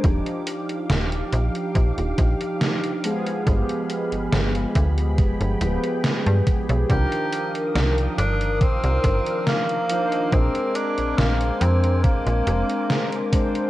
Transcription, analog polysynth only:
\new Staff \with { instrumentName = "Analog polysynth" } { \time 4/4 \key c \minor \tempo 4 = 70 <f d' ees' g'>2.~ <f d' ees' g'>8 <f aes b aes'>8 | <f aes b g'>2~ <f aes b g'>8 <f aes b b'>4. | <ees f d' bes'>2.~ <ees f d' bes'>8 <f d' ees' c''>8 | <aes c' d' bes'>2.~ <aes c' d' bes'>8 <aes c' d' c''>8 | }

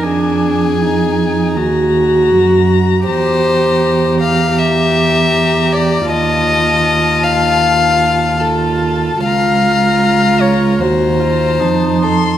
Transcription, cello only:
\new Staff \with { instrumentName = "Cello" } { \clef bass \time 4/4 \key f \phrygian \tempo 4 = 78 f,2 ees,4 ges,4 | e,1 | ees,1 | des,2 ees,4 f,4 | }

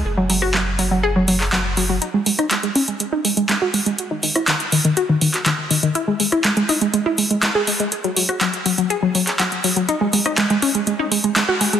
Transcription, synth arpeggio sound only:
\new Staff \with { instrumentName = "Synth arpeggio sound" } { \clef bass \time 4/4 \key fis \mixolydian \tempo 4 = 122 r16 fis16 fis16 fis'16 fis16 r16 fis16 fis16 gis'16 fis16 fis16 r16 fis16 r16 fis16 fis16 | dis'16 gis16 gis16 dis'16 gis16 gis16 cis'16 gis16 gis16 dis'16 gis16 gis16 gis16 fis'16 gis16 gis16 | r16 dis16 dis16 e'16 dis16 r16 dis16 dis16 fis'16 dis16 dis16 r16 dis16 r16 dis16 dis16 | e'16 gis16 gis16 e'16 gis16 gis16 dis'16 gis16 gis16 e'16 gis16 gis16 gis16 gis'16 gis16 gis16 |
r16 fis16 fis16 fis'16 fis16 r16 fis16 fis16 gis'16 fis16 fis16 r16 fis16 r16 fis16 fis16 | dis'16 gis16 gis16 dis'16 gis16 gis16 cis'16 gis16 gis16 dis'16 gis16 gis16 gis16 fis'16 gis16 gis16 | }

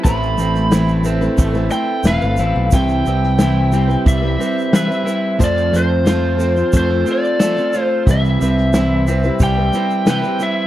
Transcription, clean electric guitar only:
\new Staff \with { instrumentName = "Clean electric guitar" } { \time 4/4 \key c \major \tempo 4 = 90 a,8 c'8 e'8 c'8 a8 c'8 b'8 e'8 | c8 c'8 e'8 c'8 g8 c'8 b'8 e'8 | f8 c'8 f'8 c'8 a8 c'8 a'8 f'8 | c8 c'8 e'8 c'8 g8 c'8 b'8 e'8 | }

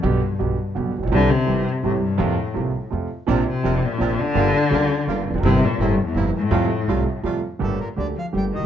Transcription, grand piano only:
\new Staff \with { instrumentName = "Grand piano" } { \clef bass \time 3/4 \key f \mixolydian \tempo 4 = 166 <b,, b, d g b g'>8 r8 <b,, b, d g b g'>8 r8 <b,, b, d g b g'>8 r32 a,,32 bes,,32 b,,32 | <c, c e g c' g'>8 r8 <g,, g, e g c' g'>8 r8 <c, c e g c' g'>8 r8 | <f, c f bes f'>8 r8 <c, c f bes f'>8 r8 <f, c f a f'>8 r8 | <bes,, bes, c f bes d'>8 r8 <f,, f, c f bes d'>8 r8 <bes,, bes, c f bes d'>8 r8 |
<g,, g, d g bes f'>8 r8 <d, d g bes f'>8 r8 <g,, g, d g bes f'>8 r32 e,32 f,32 ges,32 | <g,, g, c g bes e'>8 r8 <g,, g, c g bes e'>8 r8 <g,, g, c g bes e'>8 r8 | <f, c f g a f'>8 r8 <c, c g a f'>8 r8 <f, c f g a f'>8 r8 | \key g \minor <g,, g, d a bes g'>8 r8 <d, d a bes g'>8 r8 <g,, g, d a bes g'>8 r32 c,32 cis,32 r32 | }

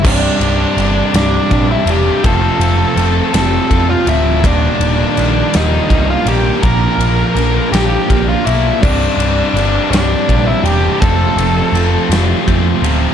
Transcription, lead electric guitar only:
\new Staff \with { instrumentName = "Lead electric guitar" } { \time 6/8 \key f \major \tempo 4. = 55 <d' d''>4. <d' d''>8. <e' e''>16 <g' g''>8 | <a' a''>4. <a' a''>8. <f' f''>16 <e' e''>8 | <d' d''>4. <ees' ees''>8. <f' f''>16 <g' g''>8 | <bes' bes''>4. <g' g''>8. <f' f''>16 <e' e''>8 |
<d' d''>4. <d' d''>8. <e' e''>16 <g' g''>8 | <a' a''>4. r4. | }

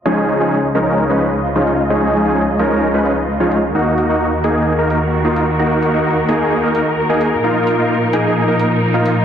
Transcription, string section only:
\new Staff \with { instrumentName = "String section" } { \clef bass \time 4/4 \key des \mixolydian \tempo 4 = 130 << { ees''1~ | ees''1 | bes'1~ | bes'1~ |
bes'1 | } \\ { <des, des f'>1~ | <des, des f'>1 | <ees, ees ges'>1~ | <ees, ees ges'>1 |
<bes, f ees'>1 | } >> }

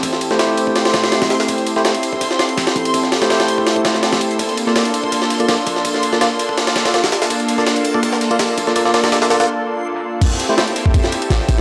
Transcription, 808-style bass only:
\new Staff \with { instrumentName = "808-style bass" } { \clef bass \time 4/4 \key a \phrygian \tempo 4 = 165 a,,4. r4 e,,8. a,,16 r8 | r2. a,,16 r16 a,,8~ | a,,4. r4 e,,8. a,,16 r8 | r2. bes,,16 r16 bes,,8~ |
bes,,4. r4 f,,8. bes,,16 r8 | r2. bes,,16 r16 bes,,8~ | bes,,4. r2 r8 | r2. a,,16 r16 a,,8 | }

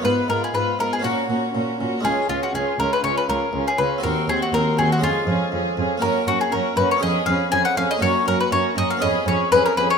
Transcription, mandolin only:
\new Staff \with { instrumentName = "Mandolin" } { \time 4/4 \key fis \major \tempo 4 = 120 ces''8 ais'16 aes'16 ces''8 ais'16 aes'16 fis'2 | gis'8 eis'16 fis'16 gis'8 ais'16 b'16 cis''16 b'16 ais'8. gis'16 b'8 | ais'8 gis'16 ges'16 ais'8 gis'16 ges'16 eis'2 | ais'8 fis'16 gis'16 ais'8 b'16 cis''16 dis''8 eis''8 gis''16 fis''16 eis''16 dis''16 |
cis''8 ais'16 b'16 cis''8 dis''16 eis''16 dis''8 cis''8 b'16 ais'16 b'16 cis''16 | }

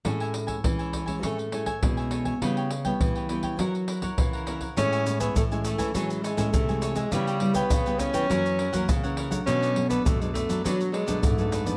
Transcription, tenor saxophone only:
\new Staff \with { instrumentName = "Tenor saxophone" } { \time 4/4 \key a \major \tempo 4 = 102 r1 | r1 | cis'8. b16 a16 gis16 a8 fis8 gis8 a8. gis16 | g8. b8. cis'2 r8 |
cis'8. b16 a16 gis16 a8 fis8 gis8 a8. b16 | }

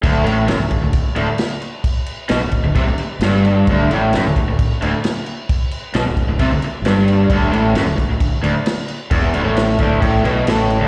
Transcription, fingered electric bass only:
\new Staff \with { instrumentName = "Fingered electric bass" } { \clef bass \time 4/4 \key d \mixolydian \tempo 4 = 132 d,,8 a,,8 fis,,16 d,,16 d,,16 d,,8 r16 d,,16 r4 r16 | r4 b,,16 d,,8 d,,16 c,16 d,,16 r8 g,,4 | d,,8 a,,8 fis,,16 d,,16 d,,16 d,,8 r16 d,,16 r4 r16 | r4 b,,16 d,,8 d,,16 c,16 d,,16 r8 g,,4 |
d,,8 a,,8 fis,,16 d,,16 d,,16 d,,8 r16 d,,16 r4 r16 | e,,8 d,,16 a,,8. d,,8 a,,8 b,,8 a,,8. d,,16 | }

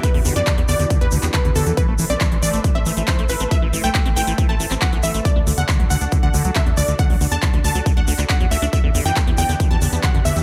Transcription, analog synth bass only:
\new Staff \with { instrumentName = "Analog synth bass" } { \clef bass \time 4/4 \key e \minor \tempo 4 = 138 r16 e,16 e,16 fis,16 r16 e,16 e,16 e,16 r16 e,16 d,16 e,16 r16 e,16 e,16 e,16 | r16 a,,16 a,,16 b,,16 r16 a,,16 a,,16 a,,16 r16 a,,16 a,,16 a,,16 r16 b,,16 a,,16 a,,16 | r16 a,,16 a,,16 b,,16 r16 a,,16 a,,16 a,,16 r16 a,,16 a,,16 a,,16 r16 b,,16 a,,16 a,,16 | r16 d,16 d,16 e,16 r16 d,16 d,16 d,16 r16 d,16 d,16 d,16 r16 e,16 d,16 d,16 |
r16 d,16 d,16 e,16 r16 d,16 d,16 d,16 r16 d,16 d,16 d,16 r16 e,16 d,16 d,16 | r16 e,16 e,16 fis,16 r16 e,16 e,16 e,16 r16 e,16 e,16 e,16 r16 fis,16 e,16 e,16 | }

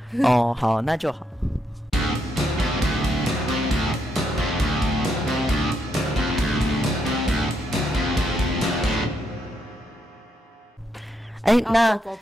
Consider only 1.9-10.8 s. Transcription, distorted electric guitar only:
\new Staff \with { instrumentName = "Distorted electric guitar" } { \clef bass \time 4/4 \key d \minor \tempo 4 = 135 d,8 r8 d,8 f,8 d,4 d,8 c8 | d,8 r8 d,8 f,8 d,4 d,8 c8 | d,8 r8 d,8 f,8 d,4 d,8 c8 | d,8 r8 d,8 f,8 f,4. <d, a, d>8 |
r1 | }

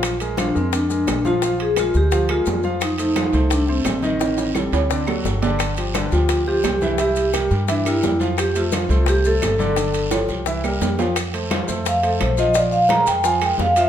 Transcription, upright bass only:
\new Staff \with { instrumentName = "Upright bass" } { \clef bass \time 4/4 \key bes \major \tempo 4 = 172 bes,,4. f,4. bes,,4~ | bes,,4. d,4. f,4~ | f,4. c,4. a,,4~ | a,,4. d,4. g,,4~ |
g,,4. d,4. c,4~ | c,4. g,4. f,4~ | f,4. c,4. g,,4~ | g,,4. c,4. f,4~ |
f,4. f,4. bes,,4~ | bes,,4. f,4. f,4 | }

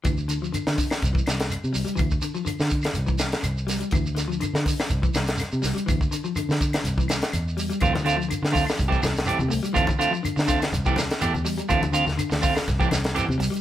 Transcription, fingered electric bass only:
\new Staff \with { instrumentName = "Fingered electric bass" } { \clef bass \time 4/4 \key c \mixolydian \tempo 4 = 123 d,4~ d,16 d8 r16 c,8 c,8. c16 c,16 r16 | d,8 r8. d8. c,4 c,4 | d,4~ d,16 d8 r16 c,8 c,8. c16 c,16 r16 | d,8 r8. d8. c,4 e,4 |
d,4~ d,16 d8 r16 c,8 c,8. c16 c,16 r16 | d,8 r8. d8. c,4 e,4 | d,4~ d,16 d,8 r16 c,8 c,8. c16 c,16 r16 | }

